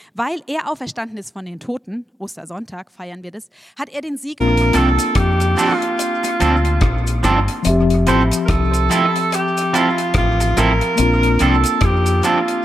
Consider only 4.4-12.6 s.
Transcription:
Already playing: A#1 A#3 C4 D4 F4 A#4
4.57 closed hi-hat
4.73 C2 F3 C4 D4 A4, closed hi-hat, cabasa
4.77 A4
4.99 closed hi-hat, cabasa
5.15 F2 G4, kick, cross-stick, closed hi-hat
5.40 closed hi-hat, cabasa
5.57 F3 C4 D4 A4, open hi-hat, cabasa
5.61 F4
5.82 closed hi-hat
5.99 closed hi-hat, cabasa
6.23 muted clean electric guitar stroke, closed hi-hat, cabasa
6.40 D2 F3 C4 D4 A4, closed hi-hat, cabasa
6.65 closed hi-hat
6.81 A#1, kick, cross-stick, closed hi-hat
7.07 closed hi-hat, cabasa
7.23 G1 F3 C4 D4 A4, cross-stick, closed hi-hat, cabasa
7.48 closed hi-hat
7.63 F1 F3 C4, closed hi-hat, cabasa
7.67 G4 E5
7.90 closed hi-hat
8.07 A1 F3 C4 E4 A4 C5, closed hi-hat, cabasa
8.31 closed hi-hat, cabasa
8.45 A#4, kick, cross-stick, closed hi-hat
8.50 C2 A4
8.73 closed hi-hat, cabasa
8.90 F3 C4 E4 A4, closed hi-hat, cabasa
9.16 closed hi-hat
9.32 G4, closed hi-hat, cabasa
9.57 closed hi-hat, cabasa
9.73 F3 C4 E4 F4 A4, closed hi-hat, cabasa
9.98 closed hi-hat
10.14 A1 F4, kick, cross-stick, closed hi-hat
10.40 muted clean electric guitar stroke, closed hi-hat, cabasa
10.57 A1 F3 C4 E4 A4 A#4, cross-stick, closed hi-hat, cabasa
10.81 closed hi-hat
10.96 A#1 A#3 C4 D4, closed hi-hat, cabasa
11.02 F4
11.23 closed hi-hat
11.39 C2 F3 C4 D4 A4, closed hi-hat, cabasa
11.64 closed hi-hat, cabasa
11.81 F2 G4, kick, cross-stick, closed hi-hat
12.06 closed hi-hat, cabasa
12.23 F3 C4 D4 F4 A4, closed hi-hat, cabasa
12.48 closed hi-hat

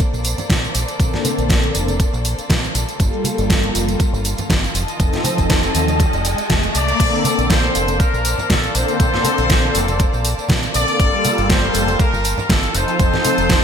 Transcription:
Already playing: A#3 A4 C5 D5
0.00 kick, closed hi-hat, tambourine
0.13 A#1, tambourine, maracas
0.24 open hi-hat, tambourine, maracas
0.38 closed hi-hat, tambourine, low conga, maracas
0.50 A#1, kick, snare, closed hi-hat, tambourine, high conga, maracas
0.63 tambourine, maracas
0.75 A#1, open hi-hat, tambourine, maracas
0.88 closed hi-hat, tambourine, maracas
0.98 A#1 D3 A#3 C4 A4, kick, closed hi-hat, tambourine, maracas
1.13 snare, low conga, maracas
1.25 open hi-hat, tambourine, high conga, maracas
1.38 A#1, closed hi-hat, tambourine, maracas
1.49 kick, snare, closed hi-hat, tambourine, maracas
1.64 closed hi-hat, maracas
1.74 F1 D3 A#3 C4 A4, open hi-hat, tambourine, maracas
1.88 closed hi-hat, tambourine, high conga, maracas
2.00 kick, closed hi-hat, tambourine, maracas
2.13 A#1, tambourine, maracas
2.25 open hi-hat, tambourine, maracas
2.39 closed hi-hat, tambourine, maracas
2.50 A#1, kick, snare, closed hi-hat, tambourine, high conga, maracas
2.64 tambourine, maracas
2.75 A#1, open hi-hat, tambourine, maracas
2.89 closed hi-hat, tambourine, maracas
2.99 G1 G3 A#3 F4 A4, kick, closed hi-hat, tambourine, riser, maracas
3.13 maracas
3.24 open hi-hat, tambourine, high conga, maracas
3.38 G1, closed hi-hat, tambourine, maracas
3.50 kick, snare, closed hi-hat, tambourine, maracas
3.64 closed hi-hat, maracas
3.74 F1 G3 A#3 F4 A4, open hi-hat, tambourine, maracas
3.88 closed hi-hat, tambourine, high conga, maracas
4.00 kick, closed hi-hat, tambourine, maracas
4.13 G1, tambourine, maracas
4.25 open hi-hat, tambourine, maracas
4.37 closed hi-hat, tambourine, low conga, maracas
4.50 G1, kick, snare, closed hi-hat, tambourine, high conga, maracas
4.64 tambourine, maracas
4.74 F1 D#5 A5, open hi-hat, tambourine, maracas
4.88 closed hi-hat, tambourine, maracas
4.99 F1 F3 C4 D#4 A4, kick, closed hi-hat, tambourine, maracas
5.12 snare, closed hi-hat, tambourine, low conga, maracas
5.24 open hi-hat, tambourine, high conga, maracas
5.38 F1, kick, closed hi-hat, tambourine, maracas
5.50 kick, snare, closed hi-hat, tambourine, maracas
5.63 closed hi-hat, tambourine, maracas
5.74 D#2 F3 C4 D#4 A4, open hi-hat, tambourine, maracas
5.88 closed hi-hat, tambourine, high conga, maracas
5.99 kick, closed hi-hat, tambourine, maracas
6.13 F1, closed hi-hat, tambourine, maracas
6.25 open hi-hat, tambourine, maracas
6.38 closed hi-hat, tambourine, maracas
6.50 F1, kick, snare, closed hi-hat, tambourine, high conga, maracas
6.63 closed hi-hat, tambourine, maracas
6.74 C2 D5, open hi-hat, tambourine, maracas
6.88 closed hi-hat, tambourine, maracas
6.98 A#1 D3 A#3 C4 A4 C5 D5 A5, kick, closed hi-hat, crash, tambourine, maracas
7.13 maracas
7.24 open hi-hat, tambourine, high conga, maracas
7.38 A#1, closed hi-hat, tambourine, maracas
7.50 C5, kick, snare, closed hi-hat, tambourine, maracas
7.63 maracas
7.74 F1 D3 A#3 C4 A4, open hi-hat, tambourine, maracas
7.88 closed hi-hat, tambourine, high conga, maracas
8.00 A#4, kick, closed hi-hat, tambourine, maracas
8.14 A#1, tambourine, maracas
8.25 open hi-hat, tambourine, maracas
8.38 muted fingered electric bass stroke, tambourine, low conga, maracas
8.50 A#1 A4, kick, snare, closed hi-hat, tambourine, high conga, maracas
8.64 closed hi-hat, tambourine, maracas
8.74 A#1 D3 A#3 C4 A4 C5, open hi-hat, tambourine, maracas
8.88 closed hi-hat, tambourine, maracas
8.99 A#1 D3 A#3 C4 A4, kick, closed hi-hat, tambourine, maracas
9.13 snare, low conga, maracas
9.24 open hi-hat, tambourine, high conga, maracas
9.38 A#1, closed hi-hat, tambourine, maracas
9.49 kick, snare, closed hi-hat, tambourine, maracas
9.63 maracas
9.74 F1 D3 A#3 C4 A4, open hi-hat, tambourine, maracas
9.88 closed hi-hat, tambourine, high conga, maracas
9.99 kick, closed hi-hat, tambourine, maracas
10.13 A#1, tambourine, maracas
10.25 open hi-hat, tambourine, maracas
10.38 muted fingered electric bass stroke, tambourine, maracas
10.49 A#1, kick, snare, closed hi-hat, tambourine, high conga, maracas
10.63 closed hi-hat, tambourine, maracas
10.74 A#1 D3 A#3 C4 A4 D5, open hi-hat, tambourine, maracas
10.88 closed hi-hat, tambourine, maracas
10.98 G1 G3 A#3 F4 A4 A5, kick, closed hi-hat, tambourine, maracas
11.13 maracas
11.24 open hi-hat, tambourine, high conga, maracas
11.38 G1, closed hi-hat, tambourine, maracas
11.50 C5, kick, snare, closed hi-hat, tambourine, maracas
11.63 maracas
11.74 F1 G3 A#3 F4 A4, open hi-hat, tambourine, maracas
11.87 closed hi-hat, tambourine, high conga, maracas
12.00 A#4, kick, closed hi-hat, tambourine, maracas
12.13 G1, tambourine, maracas
12.24 open hi-hat, tambourine, maracas
12.38 muted fingered electric bass stroke, tambourine, low conga, maracas
12.49 G1 A4, kick, snare, closed hi-hat, tambourine, high conga, maracas
12.63 closed hi-hat, tambourine, maracas
12.74 F1 F3 C4 D#4 A4 C5 A5, open hi-hat, tambourine, maracas
12.88 closed hi-hat, tambourine, maracas
12.99 F1 F3 C4 D#4 A4, kick, closed hi-hat, tambourine, maracas
13.14 snare, low conga, maracas
13.25 open hi-hat, tambourine, high conga, maracas
13.38 F1, closed hi-hat, tambourine, maracas
13.49 kick, snare, closed hi-hat, tambourine, maracas

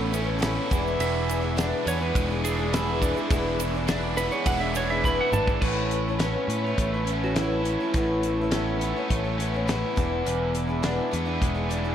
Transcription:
Already playing: A1 A2 A3 B3 C#4 E4 A4
0.00 B3 C#4 E4
0.11 E3 B3 C#4 E4, ride, shaker
0.24 B3 C#4 E4
0.39 A2 E3 B3 C#4 E4, ride
0.43 snare, shaker
0.70 E1 E2 B2 E3 G#3 D4 E4 G#4 B4, kick, ride, shaker
0.87 shaker
0.99 E1 E2 E5, ride, shaker
1.27 E3 G#3 D4 E4, ride, shaker
1.42 E3 G#3 D4 E4
1.56 E2 B2 E3 G#3 D4 E4, snare, ride, shaker
1.85 E2 E3 G#3 B3 D4 E4 C#5, ride, shaker
2.01 E3 G#3 D4 E4 B4
2.15 E1 G#3, kick, ride, shaker
2.30 E3 G#3 D4 E4
2.44 E3 G#3 D4 E4 G#4, ride, shaker
2.59 E3 G#3 D4 E4
2.72 E2 B2 E3 G#3 D4 E4, snare, ride, shaker
3.01 D4 E4 G#4 B4 D5, kick, ride, shaker
3.14 E3 G#3 D4 E4, shaker
3.30 E1 E2 B2 E3 G#3 D4 E4, kick, ride, shaker
3.59 E3 G#3 D4 E4, ride, shaker
3.75 E3 G#3 D4 E4
3.87 E2 B2 E3 G#3 D4 E4, snare, ride, shaker
4.16 E3 G#3 B3 D4 E4 B4, ride, shaker
4.31 E3 G#3 D4 E4 C#5, shaker
4.44 E1 G#3 F#5, kick, ride, shaker
4.60 E3 G#3 D4 E4 E5
4.75 E3 G#3 D4 E4 C#5, ride, shaker
4.89 E3 G#3 D4 E4 E5
5.03 E2 B2 E3 G#3 E4 B5, kick, shaker
5.07 D4 E4
5.21 F#5
5.31 G#1 D4 A5, mid tom, shaker
5.47 G#3 D4 E4, kick, shaker
5.52 E3
5.61 A1 A2 E3 C#4 E4 A4 B4, kick, crash
5.65 B3 C#4 E4
5.77 C#5
5.91 E3 B3 C#4, closed hi-hat
5.96 E4
6.08 B3 C#4 E4
6.19 C#4, snare, closed hi-hat
6.23 A2 E3 B3 C#4 E4
6.48 A2 E3 B3, closed hi-hat
6.52 B3 C#4 E4
6.64 C#4 E4 C#5
6.69 B3
6.77 A1 A3, kick, closed hi-hat
6.93 C#4 E4 B4
6.97 B3
7.05 E3 C#4, closed hi-hat
7.10 B3 C#4 E4
7.24 B3 C#4 E4 F#4
7.34 A2 E3 B3 C#4 E4, snare, closed hi-hat
7.39 E4
7.63 C#4, closed hi-hat
7.80 B3 C#4 E4
7.92 A1 A2 B3 C#4 E4 A4, kick, closed hi-hat
7.96 A2 E3 B3 C#4 E4
8.23 E3 B3, closed hi-hat
8.27 C#4 E4
8.41 B3 C#4 E4
8.51 A2 E3 B3 C#4, snare, closed hi-hat
8.55 C#4 E4
8.79 E3 B3, closed hi-hat
8.85 C#4 E4
8.96 B3 C#4 E4
9.08 A1 A3, kick, closed hi-hat
9.24 B3 C#4 E4
9.38 E3 B3 C#4, closed hi-hat
9.42 E4
9.54 B3 C#4 E4
9.66 A2 E3 B3 C#4 E4, snare, closed hi-hat
9.96 E1 E2 B2 E3 G#3 D4 E4 G#4 B4, kick, closed hi-hat
10.25 E1 E2, closed hi-hat
10.54 E3 G#3 D4 E4, closed hi-hat
10.67 E3 G#3 D4 E4
10.83 E2 B2 E3 G#3 D4 E4, snare, closed hi-hat
11.11 E2 E3 G#3 B3 D4 E4, closed hi-hat
11.26 E3 G#3 D4 E4
11.41 E1 G#3, kick, closed hi-hat
11.55 E3 G#3 D4 E4
11.70 E3 G#3 D4 E4, closed hi-hat
11.84 E3 G#3 D4 E4

